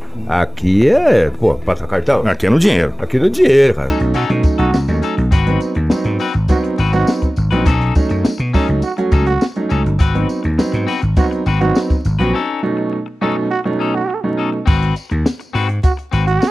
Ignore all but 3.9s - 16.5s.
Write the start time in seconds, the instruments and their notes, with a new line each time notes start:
Already playing: upright piano F#3 A3 C#4 D#4
4.00 slap bass B1, muted clean electric guitar stroke, closed hi-hat
4.14 slap bass B2, clean electric guitar C#4 D#4 A4, trombone F#4, closed hi-hat, tambourine
4.29 slap bass B2, upright piano F#3 A3 C#4 D#4, snare, closed hi-hat
4.43 muted clean electric guitar stroke, kick, closed hi-hat, tambourine
4.58 slap bass B1, clean electric guitar C#4 D#4 A4, trombone F#4, snare, closed hi-hat
4.73 slap bass C#2, muted clean electric guitar stroke, snare, tambourine
4.88 slap bass D#2, upright piano F#3 A3 C#4 D#4, closed hi-hat, tambourine
5.02 clean electric guitar C#4 D#4 A4, closed hi-hat, tambourine
5.18 slap bass B1, closed hi-hat
5.31 slap bass G#1, clean electric guitar C4 F#4 B4, kick, closed hi-hat, tambourine
5.47 upright piano F#3 B3 C4 D#4, closed hi-hat
5.61 closed hi-hat, tambourine
5.75 slap bass D#2, muted clean electric guitar stroke, closed hi-hat
5.90 upright piano F#3 B3 C4 D#4, muted clean electric guitar stroke, muted slap bass stroke, snare, tambourine
6.04 slap bass G#2, muted clean electric guitar stroke, closed hi-hat
6.19 clean electric guitar C4 F#4 B4, open hi-hat, tambourine
6.34 slap bass G#1, muted clean electric guitar stroke, closed hi-hat
6.48 upright piano F#3 B3 C4 D#4, trombone F#4, kick, closed hi-hat, tambourine
6.64 muted clean electric guitar stroke, closed hi-hat
6.78 slap bass G#1, clean electric guitar C4 F#4 B4, closed hi-hat, tambourine
6.93 upright piano F#3 B3 C4 D#4, trombone F#4, muted clean electric guitar stroke, closed hi-hat, tambourine
7.07 muted clean electric guitar stroke, snare, tambourine
7.22 muted clean electric guitar stroke, kick, closed hi-hat
7.36 slap bass G#1, closed hi-hat, tambourine
7.51 slap bass A#1, upright piano F#3 B3 C4 D#4, clean electric guitar C4 F#4 B4, closed hi-hat
7.65 slap bass B1, clean electric guitar C#4 D#4 A4, kick, closed hi-hat, tambourine
7.81 closed hi-hat
7.95 upright piano F#3 A3 C#4 D#4, kick, closed hi-hat, tambourine
8.09 slap bass F#2, muted clean electric guitar stroke, closed hi-hat, tambourine
8.24 muted clean electric guitar stroke, muted slap bass stroke, snare, tambourine
8.38 slap bass B2, muted clean electric guitar stroke, closed hi-hat, tambourine
8.53 upright piano F#3 A3 C#4 D#4, clean electric guitar C#4 D#4 A4, kick, open hi-hat, tambourine
8.68 slap bass C#2, muted clean electric guitar stroke, closed hi-hat
8.82 trombone F#4, closed hi-hat, tambourine
8.97 upright piano F#3 A3 C#4 F#4, muted clean electric guitar stroke, closed hi-hat
9.12 slap bass C#2, clean electric guitar C#4 D#4 A4, kick, closed hi-hat, tambourine
9.26 trombone F#4, muted clean electric guitar stroke, closed hi-hat
9.41 muted clean electric guitar stroke, snare, tambourine
9.56 upright piano F#3 A3 C#4 D#4, closed hi-hat
9.69 slap bass C#2, clean electric guitar C#4 D#4 A4, closed hi-hat, tambourine
9.84 slap bass G1, muted clean electric guitar stroke, closed hi-hat
9.99 slap bass G#1, clean electric guitar C4 F#4 B4, kick, closed hi-hat, tambourine
10.15 upright piano F#3 B3 C4 D#4, closed hi-hat
10.29 closed hi-hat, tambourine
10.43 slap bass D#2, muted clean electric guitar stroke, closed hi-hat
10.58 upright piano F#3 B3 C4 D#4, muted clean electric guitar stroke, muted slap bass stroke, snare, tambourine
10.72 slap bass G#2, muted clean electric guitar stroke, closed hi-hat
10.87 clean electric guitar C4 F#4 B4, open hi-hat, tambourine
11.02 slap bass G#1, muted clean electric guitar stroke, closed hi-hat
11.16 upright piano F#3 B3 C4 D#4, trombone F#4, kick, closed hi-hat, tambourine
11.31 muted clean electric guitar stroke, closed hi-hat
11.46 slap bass G#1, clean electric guitar C4 F#4 B4, closed hi-hat, tambourine
11.60 upright piano F#3 B3 C4 D#4, trombone F#4, muted clean electric guitar stroke, closed hi-hat
11.75 muted clean electric guitar stroke, snare, tambourine
11.90 muted clean electric guitar stroke, kick, closed hi-hat, tambourine
12.05 slap bass G#1, closed hi-hat, tambourine
12.19 slap bass A#1, upright piano F#3 B3 C4 F#4, clean electric guitar C4 F#4 B4, closed hi-hat
12.33 clean electric guitar C#4 D#4 A4
12.63 upright piano B2 F#3 A3 C#4 D#4
12.77 muted clean electric guitar stroke
12.92 muted clean electric guitar stroke
13.06 muted clean electric guitar stroke
13.21 upright piano B2 F#3 A3 C#4 D#4, clean electric guitar C#4 D#4 A4
13.36 muted clean electric guitar stroke
13.51 trombone F#4
13.64 upright piano B2 F#3 A3 C#4 D#4, muted clean electric guitar stroke
13.79 clean electric guitar C#4 D#4 A4
13.94 trombone F#4, muted clean electric guitar stroke
14.09 muted clean electric guitar stroke
14.23 upright piano B2 F#3 A3 C#4 D#4
14.37 clean electric guitar C#4 D#4 A4
14.52 muted clean electric guitar stroke
14.66 slap bass G#1, clean electric guitar C4 F#4 B4, kick, crash, tambourine
14.83 closed hi-hat
14.96 closed hi-hat, tambourine
15.10 slap bass D#2, muted clean electric guitar stroke, closed hi-hat
15.25 muted clean electric guitar stroke, snare, tambourine
15.40 muted clean electric guitar stroke, closed hi-hat, tambourine
15.53 slap bass G#2, clean electric guitar C4 F#4 B4, open hi-hat, tambourine
15.69 muted clean electric guitar stroke, closed hi-hat
15.83 trombone F#4, kick, closed hi-hat, tambourine
15.97 muted clean electric guitar stroke, closed hi-hat
16.11 slap bass G#1, clean electric guitar C4 F#4 B4, closed hi-hat, tambourine
16.26 trombone F#4, muted clean electric guitar stroke, closed hi-hat
16.40 muted clean electric guitar stroke, snare, tambourine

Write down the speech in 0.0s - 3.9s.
Aqui é, pô, passa cartão? Aqui é no dinheiro. Aqui no dinheiro, cara.